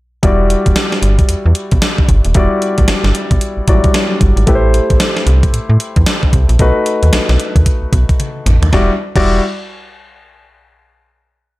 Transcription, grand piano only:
0.23 2.31 G3 medium
0.23 2.31 E4 medium
0.23 2.32 F#4 medium
0.23 2.32 D5 medium
2.35 3.65 G3 medium
2.35 3.65 E4 medium
2.35 3.66 F#4 medium
2.35 3.66 D5 medium
3.68 3.76 F#3 soft
3.68 4.46 E4 medium
3.68 4.48 F#4 medium
3.68 4.48 D5 medium
3.75 4.51 G3 medium
4.46 6.55 A3 medium
4.46 6.56 E4 medium
4.46 6.56 G4 medium
4.46 4.56 B4 medium
4.55 6.60 C5 medium
6.59 8.68 A3 medium
6.59 8.68 D#4 medium
6.59 8.69 F#4 medium
6.59 8.69 B4 medium
8.73 8.90 G3 medium
8.73 8.90 E4 medium
8.73 8.90 F#4 medium
8.73 8.90 D5 medium
9.16 9.40 G3 medium
9.16 9.40 E4 medium
9.16 9.40 F#4 medium
9.16 9.40 D5 medium

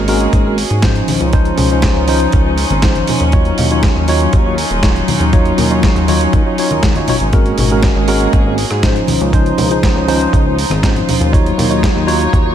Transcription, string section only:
0.00 1.06 A#3 medium
0.00 9.04 C#4 medium
0.00 1.06 F#4 medium
0.00 1.06 G#4 medium
1.08 3.31 D#4 medium
1.08 3.31 F4 medium
3.33 7.30 F#3 medium
3.33 7.30 D#4 medium
3.33 7.29 F4 medium
7.33 9.07 A#3 medium
7.33 9.07 F#4 medium
7.33 9.07 G#4 medium
9.09 11.31 D#4 medium
9.09 12.54 F4 medium
11.34 12.54 F#3 medium
11.34 12.54 D#4 medium
11.34 12.54 C#5 medium

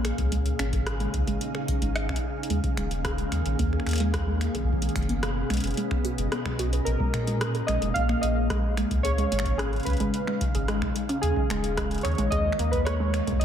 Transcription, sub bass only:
0.00 0.12 A#1 medium
0.18 0.53 C#2 loud
0.59 1.07 G#1 loud
1.14 1.23 C#2 medium
1.27 1.37 G#1 medium
1.82 2.11 G#1 medium
2.09 2.19 B1 medium
2.50 2.60 D#2 loud
2.77 3.26 D#1 loud
3.32 3.42 D#2 medium
3.46 3.55 A#1 medium
3.59 3.79 D#2 medium
3.86 4.48 D#2 medium
4.55 4.89 B1 loud
4.96 5.44 F#1 loud
5.50 5.60 B1 medium
5.64 5.73 F#1 medium
6.18 6.28 F#1 medium
6.46 6.80 B1 medium
6.86 6.96 A#1 loud
7.14 7.62 A#2 loud
7.68 7.78 A#1 medium
7.82 7.92 F1 medium
7.96 8.15 A#1 medium
8.23 8.85 A#1 medium
8.91 9.26 C#2 medium
9.32 9.80 G#1 loud
9.87 9.96 C#2 medium
10.00 10.10 G#1 medium
10.55 10.83 G#1 medium
10.82 10.92 B1 medium
11.23 11.33 D#2 loud
11.50 11.98 D#1 loud
12.05 12.14 D#2 medium
12.18 12.28 A#1 medium
12.32 12.51 D#2 medium
12.59 13.21 D#2 medium
13.27 13.45 B1 loud

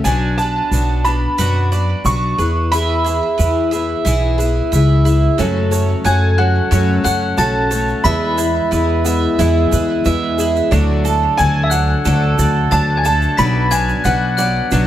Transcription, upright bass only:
0.05 0.59 B1 medium
0.71 1.26 B1 medium
1.39 1.93 F#2 medium
2.05 2.32 B1 medium
2.39 3.20 E2 medium
3.39 3.93 E2 medium
4.06 4.60 B1 medium
4.73 5.26 C#2 medium
5.39 5.93 F#2 loud
6.05 6.59 F#2 medium
6.72 6.99 F#2 loud
7.05 7.32 F#2 medium
7.38 7.92 B1 medium
8.05 8.59 E2 loud
8.72 9.26 E2 loud
9.39 9.66 E2 loud
9.72 9.99 E2 medium
10.06 10.59 E2 medium
10.72 11.26 D2 loud
11.40 11.93 D2 loud
12.05 12.32 D2 loud
12.39 12.65 D2 medium
12.72 13.26 D2 medium
13.38 13.92 B1 loud
14.05 14.59 B1 loud
14.72 14.86 B1 loud

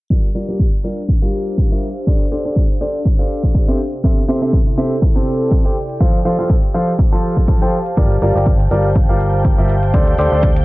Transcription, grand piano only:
0.10 0.27 G3 medium
0.10 0.27 F4 medium
0.10 0.27 G4 medium
0.10 0.27 A#4 medium
0.10 0.27 D5 medium
0.35 0.45 G3 medium
0.35 0.45 F4 medium
0.35 0.45 G4 medium
0.35 0.45 A#4 medium
0.35 0.45 D5 loud
0.48 0.63 G3 medium
0.48 0.63 F4 medium
0.48 0.63 G4 medium
0.48 0.63 A#4 medium
0.48 0.63 D5 medium
0.84 1.01 G3 medium
0.84 1.01 F4 medium
0.84 1.01 G4 medium
0.84 1.01 A#4 medium
0.84 1.01 D5 medium
1.22 1.68 G3 medium
1.22 1.68 F4 medium
1.22 1.68 G4 medium
1.22 1.68 A#4 medium
1.22 1.68 F5 medium
1.71 1.86 G3 medium
1.71 1.86 F4 medium
1.71 1.86 G4 medium
1.71 1.86 A#4 medium
1.71 1.86 E5 medium
2.07 2.24 D4 medium
2.07 2.24 G4 medium
2.07 2.24 A4 medium
2.07 2.24 C5 medium
2.07 2.24 D5 medium
2.32 2.42 D4 medium
2.32 2.42 G4 medium
2.32 2.42 A4 medium
2.32 2.42 C5 medium
2.32 2.42 D5 medium
2.45 2.60 D4 medium
2.45 2.60 G4 medium
2.45 2.60 A4 medium
2.45 2.60 C5 medium
2.45 2.60 D5 medium
2.81 2.98 D4 medium
2.81 2.98 G4 medium
2.81 2.98 A4 medium
2.81 2.98 C5 medium
2.81 2.98 D5 medium
3.19 3.65 D4 medium
3.19 3.65 G4 medium
3.19 3.65 A4 medium
3.19 3.65 C5 medium
3.19 3.65 F5 medium
3.68 3.78 C4 medium
3.68 3.78 G4 medium
3.68 3.78 A4 medium
3.68 3.78 C5 medium
3.68 3.78 E5 medium
4.04 4.20 C4 medium
4.04 4.20 G4 medium
4.04 4.20 A4 medium
4.04 4.21 C5 medium
4.04 4.20 E5 medium
4.28 4.39 C4 medium
4.28 4.39 G4 medium
4.28 4.39 A4 medium
4.28 4.39 C5 medium
4.28 4.39 E5 loud
4.42 4.57 C4 medium
4.42 4.57 G4 medium
4.42 4.57 A4 medium
4.42 4.57 C5 medium
4.42 4.57 E5 medium
4.78 4.94 C4 medium
4.78 4.94 G4 medium
4.78 4.94 A4 medium
4.78 4.94 C5 medium
4.78 4.94 E5 loud
5.16 5.62 C4 medium
5.16 5.62 G4 medium
5.16 5.62 A4 medium
5.16 5.62 C5 medium
5.16 5.62 A5 medium
5.65 5.75 G4 medium
5.65 5.75 A4 medium
5.65 5.75 C5 medium
5.65 5.75 G5 medium
6.00 6.17 F3 medium
6.00 6.17 F4 medium
6.00 6.17 A4 medium
6.00 6.17 C5 medium
6.00 6.17 F5 medium
6.25 6.35 F3 medium
6.25 6.35 F4 medium
6.25 6.35 A4 medium
6.25 6.35 C5 medium
6.25 6.35 F5 loud
6.39 6.54 F3 medium
6.39 6.54 F4 medium
6.39 6.54 A4 medium
6.39 6.54 C5 medium
6.39 6.54 F5 medium
6.74 6.91 F3 medium
6.74 6.91 F4 medium
6.74 6.91 A4 medium
6.74 6.91 C5 medium
6.74 6.91 F5 loud
7.12 7.58 F3 medium
7.12 7.58 F4 medium
7.12 7.58 A4 medium
7.12 7.58 C5 medium
7.12 7.58 A5 medium
7.62 7.77 F3 medium
7.62 7.77 F4 medium
7.62 7.77 A4 medium
7.62 7.77 C5 medium
7.62 7.77 G5 medium
7.97 8.14 G3 medium
7.97 8.14 F4 medium
7.97 8.14 G4 medium
7.97 8.14 A#4 medium
7.97 8.14 D5 medium
8.22 8.32 G3 medium
8.22 8.32 F4 medium
8.22 8.32 G4 medium
8.22 8.32 A#4 medium
8.22 8.32 D5 medium
8.35 8.50 G3 medium
8.35 8.50 F4 medium
8.35 8.50 G4 medium
8.35 8.50 A#4 medium
8.35 8.50 D5 medium
8.71 8.88 G3 medium
8.71 8.88 F4 medium
8.71 8.88 G4 medium
8.71 8.88 A#4 medium
8.71 8.88 D5 medium
9.09 9.55 G3 medium
9.09 9.55 F4 medium
9.09 9.55 G4 medium
9.09 9.55 A#4 medium
9.09 9.55 F5 medium
9.58 9.73 G3 medium
9.58 9.73 F4 medium
9.58 9.73 G4 medium
9.58 9.73 A#4 medium
9.58 9.73 E5 medium
9.94 10.11 D4 medium
9.94 10.11 G4 medium
9.94 10.11 A4 medium
9.94 10.11 C5 medium
9.94 10.11 D5 medium
10.19 10.29 D4 medium
10.19 10.29 G4 medium
10.19 10.29 A4 medium
10.19 10.29 C5 medium
10.19 10.29 D5 loud
10.32 10.47 D4 medium
10.32 10.47 G4 medium
10.32 10.47 A4 medium
10.32 10.47 C5 medium
10.32 10.47 D5 medium

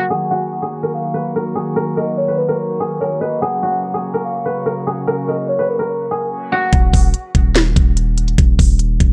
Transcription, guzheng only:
0.00 0.30 F#4 medium
0.00 0.83 A#4 medium
0.10 0.62 G#4 loud
0.31 2.74 F#4 medium
0.62 1.55 G#4 medium
0.83 1.20 A#4 medium
1.14 1.42 B4 medium
1.36 1.76 A#4 medium
1.55 2.80 G#4 medium
1.76 1.96 A#4 medium
1.97 2.34 A#4 medium
2.28 2.54 B4 medium
2.48 3.01 A#4 medium
2.80 3.42 G#4 medium
3.01 3.27 A#4 medium
3.21 4.20 B4 medium
3.42 3.94 G#4 medium
3.63 6.06 F#4 medium
3.94 4.86 G#4 medium
4.14 4.51 A#4 medium
4.45 4.72 B4 medium
4.66 5.07 A#4 medium
4.87 6.11 G#4 medium
5.07 5.28 A#4 loud
5.28 5.65 A#4 medium
5.59 5.85 B4 medium
5.79 7.91 A#4 medium
6.11 8.38 G#4 medium
6.52 8.96 F#4 medium

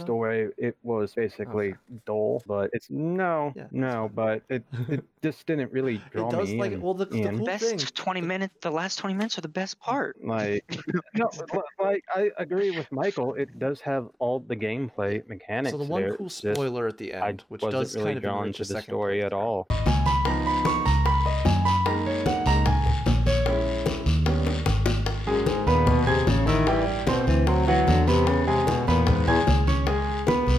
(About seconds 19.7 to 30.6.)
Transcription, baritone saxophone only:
25.27 25.49 F#2 medium
25.47 25.69 G#2 medium
25.67 25.89 A#2 medium
25.87 26.06 B2 medium
26.07 26.29 C3 medium
26.27 26.48 C#3 medium
26.47 26.69 D#3 loud
26.68 26.87 E3 medium
26.88 27.04 G2 soft
27.08 27.27 B2 medium
27.28 27.49 E3 medium
27.48 27.67 F#3 loud
27.67 27.90 E3 medium
27.88 28.09 D3 medium
28.08 28.29 C3 medium
28.28 28.47 C#3 loud
28.47 28.69 C3 medium
28.68 28.87 B2 medium
28.88 29.10 A#2 medium
29.09 29.27 G#2 medium
29.28 29.40 E2 medium

